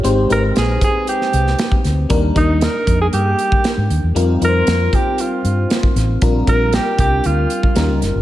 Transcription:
<<
  \new Staff \with { instrumentName = "Alto saxophone" } { \time 4/4 \key bes \mixolydian \tempo 4 = 117 r8 bes'8 aes'8 aes'8 g'4. r8 | r8 ees'8 bes'8. aes'16 g'4. r8 | r8 bes'4 g'8 f'4. r8 | r8 bes'8 g'8 g'8 f'4. r8 | }
  \new Staff \with { instrumentName = "FM electric piano" } { \time 4/4 \key bes \mixolydian <aes c' ees' g' c''>8 <aes c' ees' g' ces''>2 r4. | <g bes d' ees' bes'>8 <g bes d' ees' bes'>2 r4. | <g c' ees' f' bes'>8 <g c' ees' f' bes' c''>2 r4. | <g c' d' f' bes'>8 <g c' d' f' bes'>2 r8 <g des' ees' f' bes'>4 | }
  \new Staff \with { instrumentName = "Fingered electric bass" } { \clef bass \time 4/4 \key bes \mixolydian aes,,8 aes,,8 bes,,8 r4 c,8 r8 d,8 | ees,8 ees,8. r16 f,8 g,8 r8. aes,16 ees,16 e,16 | f,8 f,8 f,8 r4 g,8 r8 a,,8 | bes,,8 bes,,8. r16 c,8 d,8 r8 ees,16 des,16 ges,,16 g,,16 | }
  \new DrumStaff \with { instrumentName = "Drums" } \drummode { \time 4/4 hh8 hh8 <hh sn>8 <hh bd>8 hh16 sn16 hh16 sn16 <hh sn>16 bd16 <hh sn>8 | <hh bd>8 <hh bd>8 <hh sn>8 <hh bd>8 hh8 hh16 bd16 <hh sn>8 hh8 | hh8 hh8 <hh sn>8 <hh bd>8 hh8 hh8 <hh sn>16 bd16 <hh sn>8 | <hh bd>8 <hh bd>8 <hh sn>8 <hh bd>8 hh8 hh16 bd16 <hh sn>8 <hh sn>8 | }
>>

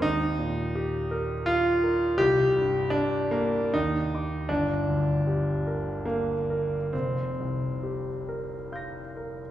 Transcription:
\new Staff \with { instrumentName = "Grand piano" } { \time 3/4 \key f \mixolydian \tempo 4 = 77 << { ees'2 f'4 | g'4 d'8 bes8 ees'4 | d'2 bes4 | c'2 <g''' bes'''>4 | } \\ { ees,8 bes,8 g'8 bes'8 f''8 bes'8 | c,8 g,8 g'8 bes'8 ees,8 <ees'' d'''>8 | g,,8 d,8 g'8 bes'8 f''8 bes'8 | f,,8 c,8 g'8 bes'8 f''8 bes'8 | } >> }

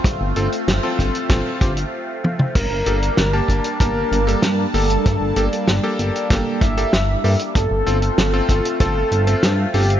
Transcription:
<<
  \new Staff \with { instrumentName = "Analog synth lead" } { \time 4/4 \key g \minor \tempo 4 = 96 r1 | bes'2 bes'4. a'8~ | a'4 r4. e''4. | a'2 a'4. g'8 | }
  \new Staff \with { instrumentName = "Electric grand piano" } { \time 4/4 \key g \minor r8 <c' f' a'>16 r8 <c' f' a'>8. <c' f' a'>8 <c' f' g'>16 r4 r16 | r8 <bes g' a'>16 r8 <bes g' a''>8. <bes g' a''>8. <bes g' a'>16 r8 <bes g' a'>16 r16 | r8 <bes g' a'>16 r8 <bes g' a'>8. <bes g' a'>8. <bes g' a'>16 r8 <bes g' a'>16 r16 | r8 <c' f' a'>16 r8 <c' f' a'>8. <c' f' a'>8. <c' f' a'>16 r8 <c' f' a'>16 r16 | }
  \new Staff \with { instrumentName = "Analog synth pad" } { \time 4/4 \key g \minor <a c' f'>1 | <g bes d' a''>1~ | <g bes d' a''>1 | <a c' f'>1 | }
  \new Staff \with { instrumentName = "Analog synth bass" } { \clef bass \time 4/4 \key g \minor g,16 g,,16 g,,16 r16 g,,16 r16 g,,16 r16 g,,16 r16 g,,16 r4 r16 | g,,16 g,,16 g,,16 r16 g,,16 r16 g,,16 r16 g,,16 r16 g,,16 r16 g,16 r16 g,,16 r16 | g,16 g,,16 g,,16 r16 g,,16 r16 g,,16 r16 g,,16 r16 g,,16 r16 g,,16 r16 g,16 r16 | g,,16 g,,16 g,,16 r16 g,,16 r16 g,,16 r16 g,,16 r16 g,,16 r16 g,16 r16 g,,16 r16 | }
  \new DrumStaff \with { instrumentName = "Drums" } \drummode { \time 4/4 <hh bd>8 hh16 hh16 <hh sn>8 <hh bd>16 hh16 <hh bd sn>8 <hh bd>16 hh16 r8 tommh16 toml16 | <cymc hh bd>8 hh16 hh16 <hh sn>8 <hh bd>16 hh16 <hh bd>8 hh16 hh16 <hh sn>8 hho16 hh16 | <hh bd>8 hh16 hh16 <hh sn>8 hh16 hh16 <hh bd sn>8 <hh bd>16 hh16 <hh sn>8 hho16 hh16 | <hh bd>8 hh16 hh16 <hh sn>8 <hh bd>16 hh16 <hh bd>8 hh16 hh16 <hh sn>8 hho16 hh16 | }
>>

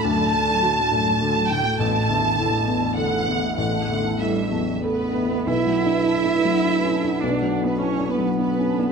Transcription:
<<
  \new Staff \with { instrumentName = "Violin section" } { \time 3/4 \key b \minor \tempo 4 = 103 a''2~ a''8 g''8 | a''2 fis''4 | fis''4 e''4 b'4 | e''2. |
d''8. b'16 cis''8 b'8 b'4 | }
  \new Staff \with { instrumentName = "Marimba" } { \time 3/4 \key b \minor d'16 d''16 a'16 d''16 d'16 r16 d''16 fis'16 d'16 r8 a'16 | a'16 a''16 e''16 a''16 a'16 r16 a''16 d''16 a'16 r16 e''16 e''16 | a'16 a''16 e''16 a''16 a'16 r16 a''16 d''16 a'16 r16 e''16 e''16 | b'16 fis''16 fis''16 b'16 a''16 d''16 b'16 fis''16 r16 b'16 a''16 fis''16 |
b'16 fis''16 fis''16 b'16 a''16 d''16 b'16 fis''16 r16 b'16 a''16 fis''16 | }
  \new Staff \with { instrumentName = "Ambient pad" } { \time 3/4 \key b \minor <d' fis' a'>2. | <d' e' a'>2.~ | <d' e' a'>2. | <d' fis' a'>2.~ |
<d' fis' a'>2. | }
  \new Staff \with { instrumentName = "Felt piano" } { \time 3/4 \key b \minor <d, a,>8 a8 fis'8 a,8 a8 a,8 | a,,8 e,8 e'8 e,8 a8 e,8 | a,,8 a8 e'8 e,8 a8 e,8 | \tuplet 3/2 { b,,8 fis8 d'8 e'8 d'8 fis8 d'8 cis'8 d'8 } |
\tuplet 3/2 { b,,8 fis8 d'8 e'8 d'8 fis8 d'8 cis'8 d'8 } | }
  \new Staff \with { instrumentName = "Cello" } { \clef bass \time 3/4 \key b \minor fis,16 a,16 d16 fis16 d16 a,16 fis,16 a,16 d16 fis16 d16 a,16 | e,16 a,16 d16 e16 d16 a,16 e,16 a,16 d16 e16 d16 a,16 | e,16 a,16 d16 e16 g8 fis8 b4 | e'2. |
d'8. b16 cis'8 b8 b4 | }
>>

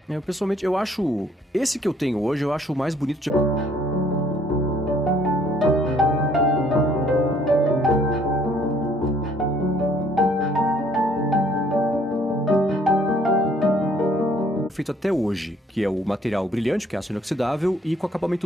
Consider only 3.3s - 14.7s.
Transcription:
<<
  \new Staff \with { instrumentName = "Felt piano" } { \time 6/8 \key g \minor \tempo 4. = 52 << { d''4 r4 d''16 fis''16 a''8 | ees''8 g''8 f''8 ees''8 c''8 d''16 ees''16 | g''4 r4 fis''8 d''8 | g''8 bes''8 a''8 g''8 d''8 r8 |
ees''8 g''8 f''8 ees''8 bes'8 r8 | } \\ { fis'4. r4. | g'4. r4. | bes'4. r4. | bes'4. r4. |
g'4. r4. | } >> }
  \new Staff \with { instrumentName = "Felt piano" } { \clef bass \time 6/8 \key g \minor d,16 a,16 d16 fis16 d16 a,16 d,16 a,16 d16 fis16 d16 a,16 | ees,16 c16 d16 ees16 d16 c16 ees,16 c16 d16 ees16 d16 c16 | d,16 bes,16 d16 bes16 d16 bes,16 d,16 a,16 d16 fis16 d16 a,16 | g,16 d16 bes16 d'16 bes16 d16 g,16 d16 bes16 d'16 bes16 d16 |
g,16 ees16 g16 bes16 g16 ees16 g,16 ees16 g16 bes16 g16 ees16 | }
>>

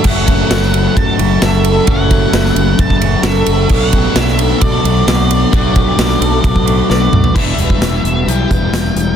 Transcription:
<<
  \new Staff \with { instrumentName = "Lead electric guitar" } { \time 4/4 \key fis \phrygian \tempo 4 = 131 fis''2 a''4 e''4 | fis''2 a''4 e''4 | fis''4 e''4 d''2~ | d''2. d''4 |
e''2 g''2 | }
  \new Staff \with { instrumentName = "Twelve-string acoustic guitar" } { \time 4/4 \key fis \phrygian e'8 fis'8 e'8 fis'4 r8 a'4 | e'8 fis'8 e'8 fis'4 r8 a'4 | fis'8 g'8 fis'8 a'4 r8 b'4 | fis'8 g'8 fis'8 a'4 r8 b'4 |
b'8 e'4 fis'8 g'8 b'4 r8 | }
  \new Staff \with { instrumentName = "Clean electric guitar" } { \time 4/4 \key fis \phrygian <fis, cis e a cis' fis'>2~ <fis, cis e a cis' fis'>8 <fis, cis e a cis' fis'>8 <fis, cis e a cis' fis'>4 | <fis, cis e a cis' fis'>2~ <fis, cis e a cis' fis'>8 <fis, cis e a cis' fis'>8 <fis, cis e a cis' fis'>4 | <b, fis a d' fis'>2~ <b, fis a d' fis'>8 <b, fis a d' fis'>8 <b, fis a d' fis'>4 | <b, fis a d' fis'>2~ <b, fis a d' fis'>8 <b, fis a d' fis'>8 <b, fis a d' fis'>4 |
<e, b, e g d' e'>1 | }
  \new Staff \with { instrumentName = "Overdriven electric guitar" } { \clef bass \time 4/4 \key fis \phrygian <fis, cis fis a cis'>1 | <fis, cis fis a cis'>1 | <b, fis b d'>1 | <b, fis b d'>1 |
<e g b e'>2 <e g b e'>2 | }
  \new Staff \with { instrumentName = "Fingered electric bass" } { \clef bass \time 4/4 \key fis \phrygian fis,,4 fis,,4 fis,8 fis,,8 fis,,4 | fis,,4 fis,,8 fis,,8 r4 fis,,8 fis,,8 | b,,4 b,,4 b,8 b,,8 b,,4 | b,,4 b,,8 b,,8 b,,4 b,,8 b,,8 |
e,,8 e,,8 e,,8 e,,8 b,,8 e,,8 e,,8 e,,8 | }
  \new DrumStaff \with { instrumentName = "Drums" } \drummode { \time 4/4 <cymc bd>8 <bd cymr>8 <cymr sn>16 sn16 cymr8 <bd cymr>8 cymr8 <cymr sn>8 cymr8 | <bd cymr>8 <bd cymr>8 <cymr sn>16 sn16 cymr8 <bd cymr>16 bd16 cymr8 <cymr sn>8 cymr8 | <cymc bd>8 <bd cymr>8 <cymr sn>16 sn16 cymr8 <bd cymr>8 cymr8 <cymr sn>8 cymr8 | <bd cymr>8 <bd cymr>8 <cymr sn>16 sn16 cymr8 <bd cymr>16 bd16 cymr8 sn8 toml16 tomfh16 |
<cymc bd>8 hh16 bd16 <hh sn>8 hh8 hh8 <hh bd>8 <hh sn>8 hh8 | }
>>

